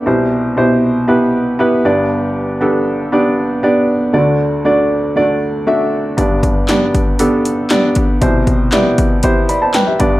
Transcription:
<<
  \new Staff \with { instrumentName = "Upright piano" } { \time 4/4 \key g \major \tempo 4 = 118 << { r1 | r1 | r1 | r1 |
r2 r8 <d'' b''>16 <c'' a''>16 <b' g''>16 <g' e''>8 r16 | } \\ { <b, e' g' c''>4 <b, e' g' c''>4 <b e' g' b'>4 <b e' g' b'>8 <b d' g' d''>8~ | <b d' g' d''>4 <b d' g' a'>4 <b d' g' d''>4 <b d' g' d''>4 | <a d' fis' d''>4 <a d' fis' d''>4 <a d' fis' d''>4 <a d' fis' e''>4 | <b d' g' d''>4 <b d' g' d''>4 <b d' g' a'>4 <b d' g' d''>4 |
<b, e' g' c''>4 <b e' g' d''>4 <b e' g' c''>4 r8 <b d' g' d''>8 | } >> }
  \new Staff \with { instrumentName = "Upright piano" } { \clef bass \time 4/4 \key g \major <c, c>2.~ <c, c>8 <g,, g,>8~ | <g,, g,>2.~ <g,, g,>8 r8 | <d, d>1 | <g,, g,>1 |
<c, c>2.~ <c, c>8 <g,, g,>8 | }
  \new DrumStaff \with { instrumentName = "Drums" } \drummode { \time 4/4 r4 r4 r4 r4 | r4 r4 r4 r4 | r4 r4 r4 r4 | <hh bd>8 <hh bd>8 <hc hh sn>8 <hh bd>8 hh8 hh8 <hc hh sn>8 <hh bd>8 |
<hh bd>8 <hh bd>8 <hc hh sn>8 <hh bd>8 <hh bd>8 hh8 <hc hh sn>8 <hh bd>8 | }
>>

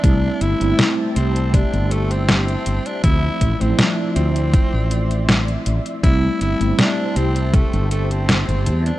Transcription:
<<
  \new Staff \with { instrumentName = "String machine" } { \time 4/4 \key a \phrygian \tempo 4 = 80 << { <g' c'' a''>1 | <f d'' c'''>1 | <g' c'' a''>1 | } \\ { e''1~ | e''1~ | e''1 | } >> }
  \new Staff \with { instrumentName = "Tenor saxophone" } { \time 4/4 \key a \phrygian d'8 e'8. r16 c'8 d'8 a16 c'4 d'16 | e'8. c'16 d'8 c'2 r8 | e'8 e'8 d'8 c'8 a8 a16 c'4 d'16 | }
  \new Staff \with { instrumentName = "Tine electric piano" } { \time 4/4 \key a \phrygian <g a c' e'>8. <g a c' e'>2.~ <g a c' e'>16 | <f a c' e'>8. <f a c' e'>2.~ <f a c' e'>16 | <g a c' e'>8. <g a c' e'>2.~ <g a c' e'>16 | }
  \new Staff \with { instrumentName = "Fretless electric bass" } { \clef bass \time 4/4 \key a \phrygian c,16 r16 g,,16 g,,16 r8 c,8 r16 g,,4 r16 g,,16 r16 | d,16 r16 a,,16 a,,16 r8 d,8 r16 a,,4 r16 a,,16 r16 | c,16 r16 g,,16 g,,16 r8 c,8 r16 g,,4 g,,16 e,16 r16 | }
  \new DrumStaff \with { instrumentName = "Drums" } \drummode { \time 4/4 <hh bd>8 hh16 hh16 <hh sn>8 hh16 hh16 <hh bd>16 hh16 hh16 hh16 <hh sn>16 hh16 hh16 hh16 | <hh bd>8 <hh bd>16 hh16 <hh sn>8 hh16 hh16 <hh bd>8 hh16 hh16 <hh sn>16 hh16 hh16 hh16 | <hh bd>8 hh16 hh16 <hh sn>8 hh16 hh16 <hh bd>16 hh16 hh16 hh16 <hh sn>16 hh16 hh16 hh16 | }
>>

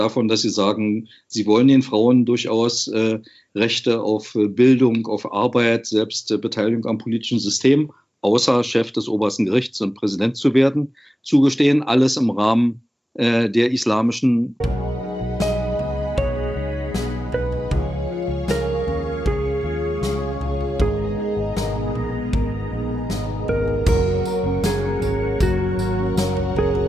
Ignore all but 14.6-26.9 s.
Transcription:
<<
  \new Staff \with { instrumentName = "String machine" } { \time 4/4 \key fis \major \tempo 4 = 78 << { <dis'' fis'' b''>1 | <cis'' eis'' cis'''>1 | <b dis'' ais''>1 | <cis'' fis'' cis'''>1 | } \\ { gis'1 | gis'1~ | gis'1 | ais'1 | } >> }
  \new Staff \with { instrumentName = "Electric slide guitar" } { \time 4/4 \key fis \major r4 dis''4 cis''4 r8 b'8 | r4 ais'4 gis'2 | gis'2. r8 ais'8 | ais'4 gis'4 fis'4. gis'8 | }
  \new Staff \with { instrumentName = "Clean electric guitar" } { \time 4/4 \key fis \major <fis gis'>8 dis'8 gis'8 b8 gis'8 dis'8 b8 dis'8 | <eis gis'>8 eis'8 gis'8 cis'8 gis'8 eis'8 cis'8 eis'8 | <gis ais'>8 dis'8 ais'8 b8 ais'8 dis'8 b8 dis'8 | <fis ais'>16 fis'16 ais'16 cis'16 ais'16 cis'16 ais'16 fis'16 <fis ais'>16 fis'16 ais'16 cis'16 ais'16 cis'16 ais'16 fis'16 | }
  \new Staff \with { instrumentName = "Fingered electric bass" } { \clef bass \time 4/4 \key fis \major b,,8 r16 b,,16 b,,8 cis,8 b,,8 cis,8 b,,8 b,,8 | cis,8 r16 cis,16 cis,8 dis,8 cis,8 dis,8 cis,8 cis,8 | gis,,8 r16 gis,,16 gis,,8 ais,,8 gis,,8 ais,,8 gis,,8 gis,,8 | fis,,8 r16 fis,,16 fis,,8 gis,,8 fis,,8 gis,,8 fis,,8 fis,,8 | }
  \new DrumStaff \with { instrumentName = "Drums" } \drummode { \time 4/4 <bd tomfh>4 sn8 tomfh8 <bd tomfh>4 sn8 tomfh16 tomfh16 | <bd tomfh>4 sn8 tomfh8 <bd tomfh>4 sn8 tomfh16 tomfh16 | <bd tomfh>4 sn8 tomfh8 <bd tomfh>4 sn8 tomfh16 tomfh16 | <cymc bd tamb tomfh>8 tamb8 <sn tamb>8 <tamb tomfh>8 <bd tamb tomfh>8 tamb8 <sn tamb>16 tomfh16 tomfh16 tomfh16 | }
>>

